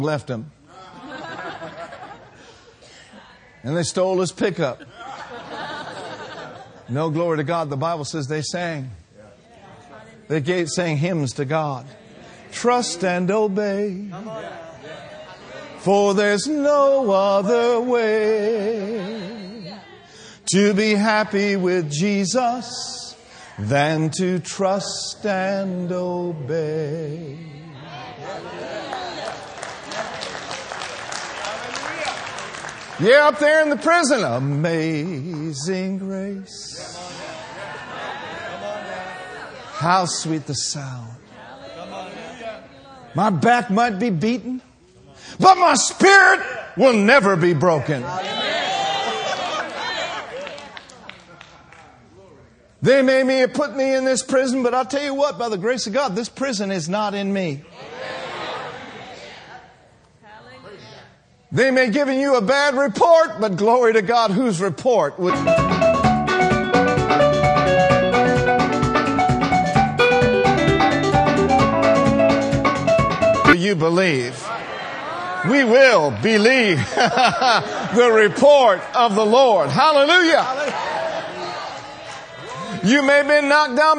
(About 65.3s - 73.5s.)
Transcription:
Already playing: alto saxophone E4
65.33 fingered electric bass F#1, clean electric guitar C#4, closed hi-hat, maracas
65.47 clean electric guitar E5, closed hi-hat, high conga
65.56 fingered electric bass F#2, clean electric guitar C#5, kick, closed hi-hat, high conga, maracas
65.69 clean electric guitar C#4, cross-stick, high conga, low agogo, maracas
65.81 fingered electric bass E2, clean electric guitar E5, closed hi-hat, low conga
65.93 clean electric guitar C#5, closed hi-hat, low conga, maracas
66.03 fingered electric bass D2, clean electric guitar A3 F#5, kick, cross-stick, closed hi-hat, low agogo, maracas
66.15 maracas
66.27 alto saxophone F#4, clean electric guitar F#4, cross-stick, closed hi-hat, low agogo, maracas
66.39 clean electric guitar B3 F#5, closed hi-hat, high conga, maracas
66.50 clean electric guitar A3 D5, kick, closed hi-hat, maracas
66.63 clean electric guitar F#4, maracas
66.72 fingered electric bass F#2, clean electric guitar C#4 F#5, alto saxophone B4, cross-stick, closed hi-hat, high conga, low conga, low agogo, maracas
66.86 fingered electric bass A1, clean electric guitar D4 D5, closed hi-hat
66.97 clean electric guitar F#4, alto saxophone A4, kick, closed hi-hat, maracas
67.09 fingered electric bass D3, clean electric guitar D4 F#5, cross-stick, low agogo, maracas
67.19 fingered electric bass D2, clean electric guitar C#4 D5, alto saxophone D5, closed hi-hat, maracas
67.32 clean electric guitar F#4, closed hi-hat, low conga, maracas
67.43 clean electric guitar F#5, kick, closed hi-hat, maracas
67.55 fingered electric bass C#2, clean electric guitar C#4 D5, cross-stick, high conga, low agogo, maracas
67.65 clean electric guitar F#4, alto saxophone C#5, closed hi-hat, high conga, low conga, maracas
67.77 clean electric guitar F#5, closed hi-hat, high conga, maracas
67.89 fingered electric bass B1, clean electric guitar B3 D5, kick, cross-stick, closed hi-hat, low agogo, maracas
68.02 clean electric guitar F#4
68.12 fingered electric bass B2, alto saxophone B4, clean electric guitar F#5, cross-stick, closed hi-hat, low agogo, maracas
68.24 clean electric guitar C#4 D5, closed hi-hat, high conga, maracas
68.35 clean electric guitar B3, kick, closed hi-hat, maracas
68.46 alto saxophone B4, clean electric guitar F#5, maracas
68.58 clean electric guitar C#4, cross-stick, closed hi-hat, high conga, low conga, low agogo, maracas
68.69 clean electric guitar D4, alto saxophone A4, closed hi-hat
68.82 kick, closed hi-hat, maracas
68.95 clean electric guitar D4 D5, cross-stick, low agogo, maracas
69.05 fingered electric bass A1, clean electric guitar C#4, closed hi-hat, maracas
69.16 clean electric guitar F#5, closed hi-hat, low conga, maracas
69.28 fingered electric bass B2, muted clean electric guitar stroke, kick, closed hi-hat, maracas
69.41 clean electric guitar C#4, cross-stick, high conga, low agogo, maracas
69.51 fingered electric bass B1, clean electric guitar F#5, closed hi-hat, high conga, low conga, maracas
69.62 clean electric guitar D5, closed hi-hat, high conga, maracas
69.73 fingered electric bass G1, clean electric guitar A3 G5, kick, cross-stick, closed hi-hat, low agogo, maracas
69.86 maracas
69.98 alto saxophone B4, muted clean electric guitar stroke, cross-stick, closed hi-hat, low agogo, maracas
70.10 clean electric guitar B3 G5, closed hi-hat, high conga, maracas
70.21 clean electric guitar A3 D5, kick, closed hi-hat, maracas
70.33 clean electric guitar G4, maracas
70.44 fingered electric bass C#2, clean electric guitar B3 G5, alto saxophone G4, cross-stick, closed hi-hat, high conga, low conga, low agogo, maracas
70.57 fingered electric bass D2, clean electric guitar D4 D5, alto saxophone E4, closed hi-hat
70.67 clean electric guitar G4, kick, closed hi-hat, maracas
70.80 fingered electric bass G2, clean electric guitar D4 G5, cross-stick, low agogo, maracas
70.91 fingered electric bass G1, clean electric guitar C#4 D5, closed hi-hat, maracas
71.03 clean electric guitar G4, closed hi-hat, maracas
71.12 alto saxophone D4, clean electric guitar G5, kick, closed hi-hat, maracas
71.25 fingered electric bass E2, clean electric guitar C#4 D5, cross-stick, high conga, low agogo, maracas
71.36 clean electric guitar G4, closed hi-hat, high conga, low conga, maracas
71.47 alto saxophone C#4, clean electric guitar G5, closed hi-hat, maracas
71.58 fingered electric bass A1, clean electric guitar C#5, kick, cross-stick, closed hi-hat, low agogo, maracas
71.63 clean electric guitar A3
71.73 clean electric guitar E4
71.82 fingered electric bass A2, clean electric guitar E5, cross-stick, closed hi-hat, low agogo, maracas
71.94 clean electric guitar B3 C#5, closed hi-hat, high conga, maracas
72.05 clean electric guitar A3, kick, closed hi-hat, maracas
72.19 clean electric guitar E5, maracas
72.29 clean electric guitar C#4, cross-stick, closed hi-hat, high conga, low conga, low agogo, maracas
72.41 closed hi-hat, maracas
72.51 kick, closed hi-hat, maracas
72.64 clean electric guitar D4 C#5, cross-stick, low agogo, maracas
72.75 fingered electric bass F#1, clean electric guitar C#4, closed hi-hat, maracas
72.87 clean electric guitar E5, closed hi-hat, low conga, maracas
72.98 fingered electric bass A2, clean electric guitar C#5, kick, closed hi-hat, high conga, maracas
73.10 muted clean electric guitar stroke, cross-stick, high conga, low agogo, maracas
73.21 fingered electric bass A1, clean electric guitar E5, closed hi-hat, low conga, maracas
73.34 clean electric guitar C#5, closed hi-hat, low conga, maracas
73.44 fingered electric bass D2, clean electric guitar A3, transistor combo organ D4 F#4 A4, kick, cross-stick, closed hi-hat, low agogo, maracas

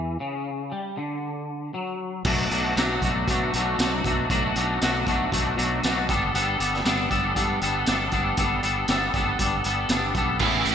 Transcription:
Already playing: fingered electric bass E2, clean electric guitar E3
0.20 clean electric guitar C#3
0.72 clean electric guitar G3
0.97 clean electric guitar D3
1.74 clean electric guitar F#3
2.25 fingered electric bass B1, clean electric guitar B2 F#3 A3 D4 F#4, kick, crash
2.50 fingered electric bass B1, clean electric guitar B2 F#3 A3 D4 F#4, closed hi-hat
2.76 fingered electric bass B1, clean electric guitar B2 F#3 A3 D4 F#4, snare, closed hi-hat, tambourine
3.01 fingered electric bass B1, clean electric guitar B2 F#3 A3 D4 F#4, kick, closed hi-hat
3.27 fingered electric bass B2, clean electric guitar B2 F#3 A3 D4 F#4, kick, closed hi-hat
3.53 fingered electric bass B1, clean electric guitar B2 F#3 A3 D4 F#4, closed hi-hat
3.79 fingered electric bass B1, clean electric guitar B2 F#3 A3 D4 F#4, snare, closed hi-hat, tambourine
4.04 fingered electric bass B1, clean electric guitar B2 F#3 A3 D4 F#4, kick, closed hi-hat
4.29 fingered electric bass B1, clean electric guitar B2 F#3 A3 D4 F#4, kick, closed hi-hat
4.56 fingered electric bass B1, clean electric guitar B2 F#3 A3 D4 F#4, closed hi-hat
4.81 fingered electric bass B1, clean electric guitar B2 F#3 A3 D4 F#4, snare, closed hi-hat, tambourine
5.06 fingered electric bass B1, clean electric guitar B2 F#3 A3 D4 F#4, kick, closed hi-hat
5.32 fingered electric bass B1, clean electric guitar B2 F#3 A3 D4 F#4, kick, closed hi-hat
5.56 fingered electric bass B1, clean electric guitar B2 F#3 A3 D4 F#4, closed hi-hat
5.83 fingered electric bass B1, clean electric guitar B2 F#3 A3 D4 F#4, snare, closed hi-hat, tambourine
6.08 fingered electric bass G1, clean electric guitar G3 B3 D4 A4, kick, closed hi-hat
6.34 fingered electric bass G1, clean electric guitar G3 B3 D4 A4, closed hi-hat
6.59 fingered electric bass G1, clean electric guitar G3 B3 D4 A4, closed hi-hat
6.74 snare
6.84 fingered electric bass G1, clean electric guitar G3 B3 D4 A4, snare, closed hi-hat, tambourine
7.09 fingered electric bass G1, clean electric guitar G3 B3 D4 A4, kick, closed hi-hat
7.34 fingered electric bass G2, clean electric guitar G3 B3 D4 A4, kick, closed hi-hat
7.61 fingered electric bass G1, clean electric guitar G3 B3 D4 A4, closed hi-hat
7.86 fingered electric bass G1, clean electric guitar G3 B3 D4 A4, snare, closed hi-hat, tambourine
8.11 fingered electric bass G1, clean electric guitar G3 B3 D4 A4, kick, closed hi-hat
8.37 fingered electric bass G1, clean electric guitar G3 B3 D4 A4, kick, closed hi-hat
8.62 fingered electric bass G1, clean electric guitar G3 B3 D4 A4, closed hi-hat
8.88 fingered electric bass G1, clean electric guitar G3 B3 D4 A4, snare, closed hi-hat, tambourine
9.13 fingered electric bass G1, clean electric guitar G3 B3 D4 A4, kick, closed hi-hat
9.39 fingered electric bass G1, clean electric guitar G3 B3 D4 A4, kick, closed hi-hat
9.64 fingered electric bass G1, clean electric guitar G3 B3 D4 A4, closed hi-hat
9.89 fingered electric bass G1, clean electric guitar G3 B3 D4 A4, snare, closed hi-hat, tambourine
10.14 fingered electric bass B1, clean electric guitar G3 B3 D4 A4, kick, closed hi-hat
10.39 fingered electric bass A1, clean electric guitar A2 E3 B3 C#4 E4, distorted electric guitar A3, kick, crash
10.65 fingered electric bass A1, clean electric guitar A2 E3 B3 C#4, distorted electric guitar A3, closed hi-hat
10.69 clean electric guitar E4

